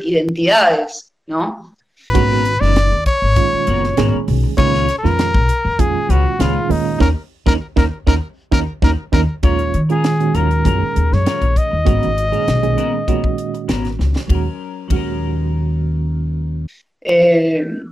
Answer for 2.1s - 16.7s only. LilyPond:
<<
  \new Staff \with { instrumentName = "Trumpet" } { \time 4/4 \key ees \minor \tempo 4 = 99 ces''8. d''8. des''2 r8 | \tuplet 3/2 { des''4 bes'8~ } bes'4 aes'8 ges'8 f'8 ees'8 | bes'16 r8 bes'16 r16 bes'16 r16 bes'16 r8 bes'16 r16 bes'16 r16 bes'16 r16 | des''8. aes'8. bes'4~ bes'16 des''8. ees''8~ |
ees''2. r4 | r1 | }
  \new Staff \with { instrumentName = "Clean electric guitar" } { \time 4/4 \key ees \minor <ces' des' ges' bes'>16 <ces' des' ges' bes'>16 r16 <des' ges' bes'>16 r4. <ces' des' ges' bes'>16 r16 <ces' des' ges' bes'>16 r8. | <aes des' f' ces''>16 <aes des' f' ces''>16 r16 <des' f' ces''>16 r4. <aes des' f' ces''>16 r16 <aes des' f' ces''>16 r8. | <ees' ges' bes'>16 r8 <ees' ges' bes'>16 r16 <ees' ges' bes'>16 r16 <ees' ges' bes'>16 r8 <ees' ges' bes'>16 r16 <ees' ges' bes'>16 r16 <ees' ges' bes'>16 r16 | <ges des' f' bes'>16 r8 <des' f' bes'>16 r8 <ges des' f' bes'>16 r16 <ges des' f' bes'>16 r8. <ges des' f' bes'>16 r8. |
<ces' des' ges' bes'>16 r8 <des' ges' bes'>16 r8 <ces' des' ges' bes'>16 r16 <ces' des' ges' bes'>16 r8. <ces' des' ges' bes'>16 r8. | <ges des' bes'>16 r8. <ges des' bes'>2. | }
  \new Staff \with { instrumentName = "Reed electric piano" } { \time 4/4 \key ees \minor <bes, ees aes des' ges'>8 <des' ges'>16 <bes, ees aes des' ees'>8 <des' aes'>16 r8 <bes, ees aes des' f'>4 <bes, ees aes des' aes'>4 | <bes, ees aes des' f'>8 <des' aes'>16 <bes, ees aes des' f'>8 <des' aes'>16 r8 <bes, ees aes des' f'>4 <bes, ees aes des' aes'>8 <bes, ees aes des' f'>8 | <bes des' ees'>16 r8 <bes des' ees'>16 r16 <bes des' ees'>16 r16 <bes des' ees'>16 r8 <bes des' ees'>16 r16 <bes des' ees'>16 r16 <bes des' ees'>16 r16 | <bes, ees aes des' f'>8 <des' f'>16 <bes, ees aes des' f'>8 <bes, ees aes des' ges'>8. <bes, ees aes des' aes'>4.~ <bes, ees aes des' aes'>16 r16 |
<bes, ees aes des' ges'>8 r16 <bes, ees aes des' aes'>8 <bes, ees aes des' aes'>8. <bes, ees aes des' ges'>4.~ <bes, ees aes des' ges'>16 r16 | <bes, ees aes des' ges'>16 r8. <bes, ees aes des' ges'>2. | }
  \new Staff \with { instrumentName = "Upright bass" } { \clef bass \time 4/4 \key ees \minor aes,,8. ges,,8 ees,16 r16 aes,,16 r8 ges,,8 aes,,16 r16 ces,16 r16 | des,8 r16 f,8 ces,16 r16 f,8 r16 des,16 r16 des,16 r16 ees,8 | ees,16 r8 ees,16 r16 ees,16 r16 ees,16 r8 ees,16 r16 ees,16 r16 ees,16 r16 | ees,8 ees4 ees,8 ges,16 r16 ees,16 ges,16 r16 bes,,16 r16 ees,16 |
aes,,16 aes,,8 r16 ces,8 r4. aes,,8 des,16 r16 | ees,16 r8. ees,2. | }
  \new DrumStaff \with { instrumentName = "Drums" } \drummode { \time 4/4 <hh bd>8 hh16 sn16 <hh sn>8 <hh bd>8 <hh bd>8 hh16 sn16 <hh sn>8 hho8 | <hh bd>16 sn16 <hh sn>16 sn16 <hh sn>16 bd16 hh8 <hh bd>8 hh8 <hh sn>8 hho8 | <bd sn>8. <bd sn>16 r16 <bd sn>8 <bd sn>16 r8 <bd sn>8 <bd sn>8 <bd sn>8 | <hh bd>16 hh16 hh16 hh16 <hh sn>16 hh16 hh16 hh16 <hh bd>8 hh16 sn16 <hh sn>16 <hh bd>16 <hh bd>8 |
<hh bd>16 hh16 hh16 hh16 <hh sn>16 hh16 hh8 <hh bd>16 bd16 hh16 hh16 <hh sn>16 <hh sn>16 sn16 sn16 | <bd cymr>4 <bd cymr>4 r4 r4 | }
>>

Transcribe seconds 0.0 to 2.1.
identidades, ¿no?